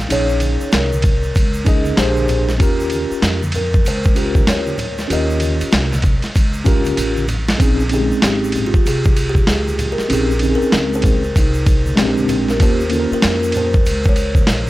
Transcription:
Already playing: kalimba D#5
0.09 upright bass A#1, tine electric piano C#4 D#4 G#4 C#5, kalimba C#5, ride, shaker
0.29 shaker
0.40 ride, high conga, shaker
0.61 muted upright bass stroke, shaker
0.72 upright bass C2, kalimba A#4, snare, hi-hat pedal, ride, shaker
0.93 high conga, shaker
1.02 kick, ride, low conga, shaker
1.23 shaker
1.35 upright bass C#2, kick, ride, shaker
1.54 shaker
1.65 tine electric piano C#4 D#4 G#4 D#5, kick, ride, shaker
1.85 high conga, shaker
1.96 upright bass A#1, tine electric piano D4 G4 G#4 C5, snare, hi-hat pedal, ride, shaker
2.17 high conga, shaker
2.28 ride, low conga, shaker
2.49 snare, shaker
2.58 upright bass D#2, tine electric piano C#4 F4 G4 A#4, kick, ride, shaker
2.80 shaker
2.90 ride, high conga, shaker
3.11 muted upright bass stroke, shaker
3.22 upright bass F2, snare, hi-hat pedal, ride, shaker
3.43 high conga, shaker
3.52 kalimba A#4, ride, low conga, shaker
3.74 kick, shaker
3.85 upright bass C#2, kalimba C5, ride, shaker
4.04 kick, shaker
4.15 tine electric piano C#4 F4 G4 A#4, ride, shaker
4.35 kick, high conga, shaker
4.47 upright bass D2, kalimba C#5, snare, hi-hat pedal, ride, shaker
4.67 high conga, shaker
4.78 ride, low conga, shaker
4.98 snare, shaker
5.08 upright bass D#2, tine electric piano C#4 F4 G4 A#4, ride, shaker
5.13 kalimba D#5
5.30 shaker
5.40 ride, high conga, shaker
5.61 muted upright bass stroke, ride, shaker
5.72 upright bass C2, snare, hi-hat pedal, ride, shaker
5.92 snare, high conga, shaker
6.02 kick, ride, low conga, shaker
6.22 snare, ride, shaker
6.35 upright bass C#2, kick, ride, shaker
6.53 shaker
6.64 tine electric piano C#4 F4 G4 A#4, kick, ride, low conga, shaker
6.85 ride, high conga, shaker
6.97 upright bass A1, hi-hat pedal, ride, shaker
7.17 high conga, shaker
7.28 ride, low conga, shaker
7.48 snare, ride, shaker
7.58 upright bass A#1, tine electric piano C4 C#4 D#4 G#4, kick, ride, shaker
7.80 shaker
7.89 tine electric piano C4 C#4 D#4 G4, ride, high conga, shaker
7.94 kalimba G#4
7.99 tine electric piano G#3
8.11 muted upright bass stroke, shaker
8.22 upright bass G#1, kalimba G4, snare, hi-hat pedal, ride, shaker
8.44 shaker
8.52 ride, low conga, shaker
8.66 kalimba F4
8.74 kick, shaker
8.85 upright bass C2, kalimba G#4, ride, shaker
9.05 kick, shaker
9.16 ride, shaker
9.29 kalimba G4
9.35 kick, high conga, shaker
9.47 upright bass C#2, kalimba G#4, snare, hi-hat pedal, ride, shaker
9.68 high conga, shaker
9.79 ride, high conga, low conga, shaker
9.92 kalimba A#4
9.98 muted upright bass stroke, snare, shaker
10.08 upright bass A#1, tine electric piano C4 C#4 D#4 G4, ride
10.12 kalimba G#4, shaker
10.31 shaker
10.39 tine electric piano C4 C#4 D#4 G4, ride, high conga, shaker
10.50 tine electric piano G#4
10.55 kalimba A#4
10.62 shaker
10.72 upright bass C#2, snare, hi-hat pedal, ride, shaker
10.93 kalimba C5, shaker
11.02 kick, ride, low conga, shaker
11.24 shaker
11.36 upright bass C2, kalimba D#4, kick, ride, shaker
11.54 shaker
11.66 kick, ride, shaker
11.86 high conga, shaker
11.96 upright bass A#1, tine electric piano G#3 C4 C#4 G4, snare, hi-hat pedal, ride, shaker
12.04 tine electric piano D4
12.17 high conga, shaker
12.29 kalimba G4, ride, high conga, low conga, shaker
12.48 kalimba A#4, snare, shaker
12.58 upright bass D#2, tine electric piano A#3 C#4 F4 G4, kick, ride, shaker
12.62 kalimba C5
12.80 shaker
12.89 tine electric piano A#3 C#4 F4 A4, ride, high conga, shaker
13.00 tine electric piano A#4
13.11 kalimba A#4, muted upright bass stroke, shaker
13.22 upright bass F2, snare, hi-hat pedal, ride, shaker
13.43 shaker
13.52 ride, low conga, shaker
13.57 kalimba C5
13.73 kick, shaker
13.86 upright bass C#2, ride, shaker
14.04 kick, shaker
14.09 kalimba C#5
14.16 ride, shaker
14.35 kick, high conga, shaker
14.47 upright bass A#1, snare, hi-hat pedal, ride, shaker

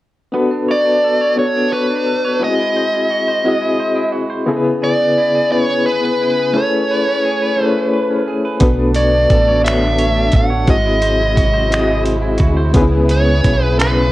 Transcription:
0.32 reed electric piano B3 D4 F#4 A4 B4, clean electric guitar B3
0.51 clean electric guitar D4
0.68 clean electric guitar C#5, lead electric guitar D5
0.85 clean electric guitar D4
1.04 clean electric guitar A4
1.21 clean electric guitar C#5
1.36 reed electric piano B3 D4 F#4 A4 C#5, clean electric guitar B3, lead electric guitar C#5
1.56 clean electric guitar D4
1.73 lead electric guitar B4, clean electric guitar C#5
1.90 clean electric guitar D4
2.06 clean electric guitar A4
2.25 clean electric guitar C#5
2.40 clean electric guitar G#3, reed electric piano B3 E4 F#4 G#4 D#5
2.44 reed electric piano C4, lead electric guitar D#5
2.59 clean electric guitar E4
2.77 clean electric guitar C5
2.93 clean electric guitar E4
3.10 clean electric guitar F#4
3.28 clean electric guitar C5
3.44 clean electric guitar G#3, reed electric piano C4 E4 F#4 G#4 D#5
3.61 clean electric guitar E4
3.79 clean electric guitar C5
3.95 clean electric guitar E4
4.12 clean electric guitar F#4
4.30 clean electric guitar C5
4.46 clean electric guitar C#3, reed electric piano C#3 B3 E4 G#4 A4
4.57 reed electric piano B4
4.64 clean electric guitar B3
4.82 clean electric guitar G#4, lead electric guitar D5
5.00 clean electric guitar B3
5.18 clean electric guitar E4
5.35 clean electric guitar G#4
5.50 clean electric guitar C#3, reed electric piano B3 C#4 E4 G#4 B4, lead electric guitar C#5
5.69 clean electric guitar B3
5.86 clean electric guitar G#4, lead electric guitar B4
6.04 clean electric guitar B3
6.22 clean electric guitar E4
6.39 clean electric guitar G#4
6.53 reed electric piano A3 C#4 E4 G#4 B4, clean electric guitar A3, lead electric guitar C#5
6.74 clean electric guitar C#4
6.91 clean electric guitar B4
7.08 clean electric guitar C#4
7.25 clean electric guitar G#4
7.42 clean electric guitar B4
7.56 reed electric piano A3 C#4 E4 G#4 C5
7.61 clean electric guitar A3
7.65 lead electric guitar B4, reed electric piano C#5
7.77 clean electric guitar C#4
7.93 clean electric guitar B4
8.10 clean electric guitar C#4
8.28 clean electric guitar G#4
8.45 clean electric guitar B4
8.59 fingered electric bass B1, string section D3 A3 B3 D4, reed electric piano B3 D4 F#4 A4 B4, clean electric guitar B3, kick, closed hi-hat
8.79 clean electric guitar D4
8.94 clean electric guitar C#5, lead electric guitar D5, closed hi-hat
9.14 clean electric guitar D4
9.30 fingered electric bass A1, clean electric guitar A4, kick, closed hi-hat
9.48 clean electric guitar C#5
9.63 reed electric piano B3 D4 F#4 A4 C#5, clean electric guitar B3, lead electric guitar E5, closed hi-hat
9.68 finger snap
9.82 clean electric guitar D4
9.98 clean electric guitar C#5, closed hi-hat
10.16 clean electric guitar D4
10.32 fingered electric bass A1, clean electric guitar A4, kick, closed hi-hat
10.36 lead electric guitar F#5
10.50 clean electric guitar C#5
10.66 fingered electric bass G#1, string section C3 F#3 G#3 E4, clean electric guitar G#3, reed electric piano C4 E4 F#4 G#4 D#5, lead electric guitar D#5, kick, closed hi-hat
10.85 clean electric guitar E4
11.02 clean electric guitar C5, closed hi-hat
11.19 clean electric guitar E4
11.36 clean electric guitar F#4, kick, closed hi-hat
11.54 clean electric guitar C5
11.70 clean electric guitar G#3, reed electric piano C4 E4 F#4 G#4 D#5, finger snap, closed hi-hat
11.88 clean electric guitar E4
12.04 clean electric guitar C5, closed hi-hat
12.22 clean electric guitar E4
12.38 fingered electric bass D2, clean electric guitar F#4, kick, closed hi-hat
12.57 clean electric guitar C5
12.73 fingered electric bass C#2, clean electric guitar C#3, string section C#3 B3, reed electric piano B3 C#4 D4 G#4 B4, kick, closed hi-hat
12.81 reed electric piano E4
12.92 clean electric guitar B3
13.08 clean electric guitar G#4, lead electric guitar C#5, closed hi-hat
13.26 clean electric guitar B3
13.44 fingered electric bass B1, clean electric guitar E4, kick, closed hi-hat
13.62 clean electric guitar G#4, lead electric guitar B4
13.78 clean electric guitar C#3, reed electric piano B3 C#4 E4 G#4 B4, lead electric guitar B4, finger snap, closed hi-hat
13.97 clean electric guitar B3

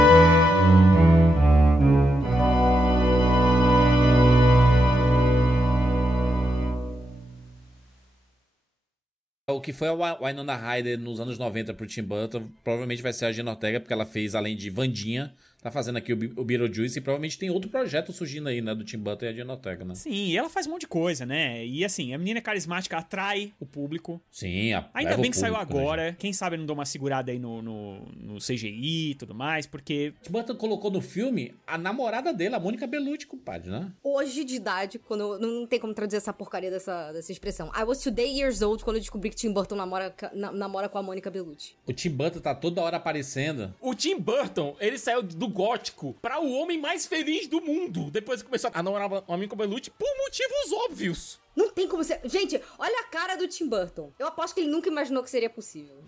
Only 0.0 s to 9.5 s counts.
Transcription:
Already playing: lute B3 D4 F#4, viola section D4, trumpet B4, violin section B4 B5
0.09 double bass section E2, lute E3, cello section E3
0.51 double bass section F#2, lute F#3, cello section F#3
0.93 double bass section E2, lute E3, cello section E3
1.36 double bass section D2, lute D3, cello section D3
1.80 double bass section C#2, cello section C#3, lute C#3
2.25 double bass section B1, cello section B2, lute B2, viola section D4, trumpet B4, violin section B4 B5
2.32 lute B3
2.39 lute D4
2.46 lute F#4
2.53 lute D5

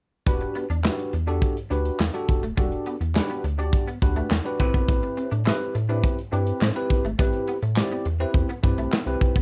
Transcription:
0.26 analog synth bass E1, tine electric piano D4 F#4 G4 B4, kick, closed hi-hat
0.41 muted clean electric guitar stroke, closed hi-hat
0.55 clean electric guitar B3, closed hi-hat
0.70 analog synth bass E2, clean electric guitar D4, closed hi-hat
0.84 tine electric piano D4 F#4 G4 B4, clean electric guitar E4, snare, clap
0.99 closed hi-hat
1.13 analog synth bass E2, muted clean electric guitar stroke, closed hi-hat
1.27 tine electric piano D4 F#4 G4 A4, clean electric guitar D4, closed hi-hat
1.42 kick, closed hi-hat
1.57 closed hi-hat
1.70 analog synth bass D2, tine electric piano D4 F#4 G4 B4, clean electric guitar D4, closed hi-hat
1.85 closed hi-hat
2.00 analog synth bass E2, clean electric guitar B3, snare, clap
2.14 tine electric piano D4 F#4 G4 A4, muted clean electric guitar stroke, closed hi-hat
2.28 analog synth bass E1, kick, closed hi-hat
2.43 analog synth bass D#1, clean electric guitar A3, closed hi-hat
2.57 analog synth bass E1, clean electric guitar G3, tine electric piano D4 F#4 G4 A4, kick, closed hi-hat
2.72 closed hi-hat
2.86 clean electric guitar B3, closed hi-hat
3.01 analog synth bass E2, muted clean electric guitar stroke, closed hi-hat
3.15 tine electric piano D4 F#4 G4 B4, snare, clap
3.30 clean electric guitar B3, closed hi-hat
3.44 analog synth bass D2, muted clean electric guitar stroke, closed hi-hat
3.58 tine electric piano D4 F#4 G4 D5, clean electric guitar D4, closed hi-hat
3.73 kick, closed hi-hat
3.87 clean electric guitar B3, closed hi-hat
4.02 analog synth bass D2, tine electric piano D4 F#4 G4 B4, muted clean electric guitar stroke, kick, closed hi-hat
4.16 clean electric guitar A3, closed hi-hat
4.31 analog synth bass E2, clean electric guitar B3, snare, clap
4.45 tine electric piano D4 F#4 G4 B4, closed hi-hat
4.60 analog synth bass A1, tine electric piano C4 E4 G4 B4, muted clean electric guitar stroke, kick, closed hi-hat
4.74 analog synth bass G#1, clean electric guitar B3, kick, closed hi-hat
4.88 analog synth bass A1, kick, closed hi-hat
5.03 muted clean electric guitar stroke, closed hi-hat
5.17 clean electric guitar C4, closed hi-hat
5.31 analog synth bass A2, clean electric guitar D4, closed hi-hat
5.46 tine electric piano C4 E4 G4 B4, clean electric guitar E4, snare, clap
5.61 closed hi-hat
5.75 analog synth bass A2, muted clean electric guitar stroke, closed hi-hat
5.89 tine electric piano C4 E4 G4 B4, clean electric guitar D4, closed hi-hat
6.04 kick, closed hi-hat
6.19 closed hi-hat
6.32 analog synth bass G2, tine electric piano C4 E4 G4 B4, clean electric guitar D4, closed hi-hat
6.47 closed hi-hat
6.61 analog synth bass A2, clean electric guitar C4, snare, clap
6.75 tine electric piano C4 E4 G4 B4, muted clean electric guitar stroke, closed hi-hat
6.90 analog synth bass B1, kick, closed hi-hat
7.05 analog synth bass G#1, clean electric guitar A3, closed hi-hat
7.19 analog synth bass A1, clean electric guitar G3, tine electric piano C4 E4 G4 B4, kick, closed hi-hat
7.33 closed hi-hat
7.48 clean electric guitar B3, closed hi-hat
7.62 analog synth bass A2, muted clean electric guitar stroke, closed hi-hat
7.77 tine electric piano C4 E4 G4 D5, snare, clap
7.91 clean electric guitar B3, closed hi-hat
8.05 analog synth bass E2, muted clean electric guitar stroke, closed hi-hat
8.20 tine electric piano C4 E4 G4 B4, clean electric guitar C4, closed hi-hat
8.34 analog synth bass E2, kick, closed hi-hat
8.49 clean electric guitar B3, closed hi-hat
8.63 analog synth bass G2, tine electric piano C4 E4 G4 B4, muted clean electric guitar stroke, kick, closed hi-hat
8.77 analog synth bass B1, clean electric guitar A3, closed hi-hat
8.92 clean electric guitar B3, snare, clap
9.06 analog synth bass C2, tine electric piano C4 E4 G4 B4, closed hi-hat
9.21 analog synth bass B1, muted clean electric guitar stroke, kick, closed hi-hat
9.36 analog synth bass D#1, clean electric guitar B3, kick, closed hi-hat

